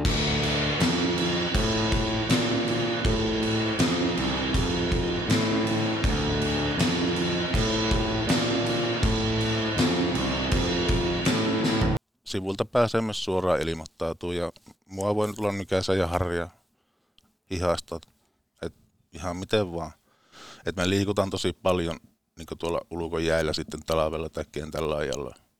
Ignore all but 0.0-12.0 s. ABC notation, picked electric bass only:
X:1
M:4/4
L:1/8
Q:1/4=80
K:Dm
V:1 name="Picked electric bass" clef=bass
D,,2 F,,2 A,,2 B,,2 | A,,2 F,, C,, F,,2 A,,2 | D,,2 F,,2 A,,2 B,,2 | A,,2 F,, C,, F,,2 A,,2 |]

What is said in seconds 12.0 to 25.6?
sivulta pääsee myös suoraan ilmoittautua ja mua voi tulla nykäisä ja harja ihasta, et ihan miten vaan. Et me liikutaan tosi paljon niin tuolla ulkojäällä sitten talvella tai kentällä ajalla,